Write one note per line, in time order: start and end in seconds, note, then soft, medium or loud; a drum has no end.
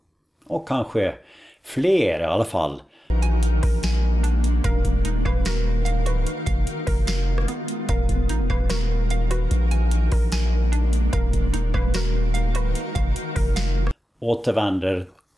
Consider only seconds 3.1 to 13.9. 3.10 3.61 A#1 loud
3.10 4.63 G#3 medium
3.10 4.63 A#3 medium
3.10 4.63 D4 medium
3.22 3.82 G#5 loud
3.22 closed hi-hat medium
3.43 closed hi-hat medium
3.63 4.60 A#1 loud
3.63 4.60 A#4 medium
3.63 kick medium
3.63 open hi-hat medium
3.83 4.65 G#5 loud
3.83 snare loud
3.83 closed hi-hat medium
4.23 4.64 D4 medium
4.23 closed hi-hat medium
4.44 closed hi-hat medium
4.64 4.84 D#1 loud
4.64 6.25 D#3 medium
4.64 6.25 D#4 medium
4.64 6.25 F#4 medium
4.64 5.21 A#4 loud
4.64 6.25 A#4 medium
4.64 5.24 F5 loud
4.64 6.25 F5 medium
4.64 kick loud
4.64 closed hi-hat medium
4.85 5.24 D#1 loud
4.85 kick loud
4.85 closed hi-hat medium
5.05 6.27 D#4 medium
5.05 closed hi-hat medium
5.25 6.08 D#1 loud
5.25 5.44 B4 medium
5.25 5.84 F5 loud
5.25 kick loud
5.25 cross-stick loud
5.45 6.05 F#4 medium
5.45 6.03 A#4 loud
5.45 snare loud
5.45 closed hi-hat medium
5.85 6.26 F5 loud
5.85 closed hi-hat medium
6.06 6.26 D1 loud
6.06 6.26 F#4 medium
6.06 6.26 B4 medium
6.06 closed hi-hat medium
6.27 7.87 G#3 medium
6.27 7.87 B3 medium
6.27 7.87 F4 medium
6.27 closed hi-hat medium
6.46 6.66 F1 loud
6.46 7.06 F5 loud
6.46 kick medium
6.46 closed hi-hat medium
6.67 closed hi-hat medium
6.87 7.46 F1 loud
6.87 7.84 A#4 medium
6.87 kick loud
6.87 open hi-hat medium
7.07 7.88 F5 loud
7.07 snare loud
7.07 closed hi-hat medium
7.38 cross-stick loud
7.48 7.89 B3 medium
7.48 closed hi-hat medium
7.68 closed hi-hat medium
7.89 8.08 D#1 loud
7.89 9.49 D#3 medium
7.89 9.49 D#4 medium
7.89 9.49 F#4 medium
7.89 8.46 A#4 medium
7.89 9.49 A#4 medium
7.89 9.49 F5 medium
7.89 8.49 F5 loud
7.89 kick loud
7.89 closed hi-hat medium
8.09 8.31 D#1 loud
8.09 kick loud
8.09 closed hi-hat medium
8.29 8.41 A#1 loud
8.29 9.51 D#4 medium
8.29 closed hi-hat medium
8.39 8.49 D#1 loud
8.50 9.47 D#1 loud
8.50 8.69 B4 medium
8.50 9.10 F5 loud
8.50 kick loud
8.50 cross-stick loud
8.70 9.30 F#4 medium
8.70 9.27 A#4 loud
8.70 snare loud
8.70 closed hi-hat medium
9.10 9.51 F5 loud
9.10 closed hi-hat medium
9.31 9.51 F#4 medium
9.31 9.50 B4 medium
9.31 closed hi-hat medium
9.51 10.09 A#1 loud
9.51 11.12 G#3 medium
9.51 11.12 A#3 medium
9.51 11.12 D4 medium
9.51 closed hi-hat medium
9.71 10.31 G#5 loud
9.71 closed hi-hat medium
9.91 closed hi-hat medium
10.12 11.09 A#1 loud
10.12 11.09 A#4 medium
10.12 kick loud
10.12 open hi-hat medium
10.32 11.13 G#5 loud
10.32 snare loud
10.32 closed hi-hat medium
10.72 11.13 D4 medium
10.72 closed hi-hat medium
10.93 closed hi-hat medium
11.13 11.33 D#1 loud
11.13 12.74 D#3 medium
11.13 12.74 D#4 medium
11.13 12.74 F#4 medium
11.13 11.70 A#4 loud
11.13 12.74 A#4 medium
11.13 11.73 F5 loud
11.13 12.74 F5 medium
11.13 kick loud
11.13 closed hi-hat medium
11.33 11.72 D#1 loud
11.33 kick medium
11.33 closed hi-hat medium
11.53 12.75 D#4 medium
11.53 closed hi-hat medium
11.74 12.56 D#1 loud
11.74 11.93 B4 medium
11.74 12.33 F5 medium
11.74 kick loud
11.74 cross-stick loud
11.94 12.53 F#4 medium
11.94 12.52 A#4 loud
11.94 snare loud
11.94 closed hi-hat medium
12.34 12.75 F5 loud
12.34 closed hi-hat medium
12.55 12.74 D1 loud
12.55 12.75 F#4 medium
12.55 12.75 B4 medium
12.55 closed hi-hat medium
12.75 13.91 G#3 medium
12.75 13.91 B3 medium
12.75 13.91 F4 medium
12.75 closed hi-hat medium
12.95 13.15 F1 loud
12.95 13.55 F5 loud
12.95 kick medium
12.95 closed hi-hat medium
13.16 closed hi-hat medium
13.36 13.91 F1 loud
13.36 13.91 A#4 medium
13.36 kick loud
13.36 open hi-hat medium
13.56 13.91 F5 loud
13.56 snare loud
13.56 closed hi-hat medium
13.87 cross-stick loud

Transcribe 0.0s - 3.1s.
Och kanske fler i alla fall